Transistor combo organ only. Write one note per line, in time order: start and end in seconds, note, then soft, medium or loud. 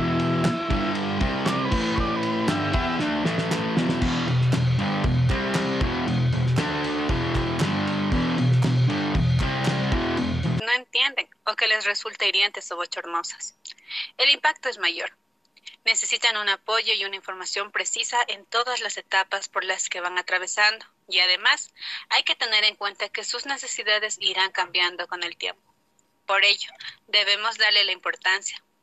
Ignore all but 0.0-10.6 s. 0.00 0.93 E4 loud
1.45 1.48 C#5 medium
1.45 1.64 D5 loud
1.65 1.81 B4 medium
1.83 1.98 B4 medium
1.95 1.98 C#5 medium
2.00 2.15 D5 loud
2.16 2.31 B4 medium
2.32 2.49 B4 medium
2.49 2.96 G4 loud
2.49 2.98 E5 medium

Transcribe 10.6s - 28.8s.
no entienden o que les resulta hirientes o bochornosas. El impacto es mayor. Necesitan un apoyo y una información precisa en todas las etapas por las que van atravesando y además hay que tener en cuenta que sus necesidades irán cambiando con el tiempo. Por ello, debemos darle la importancia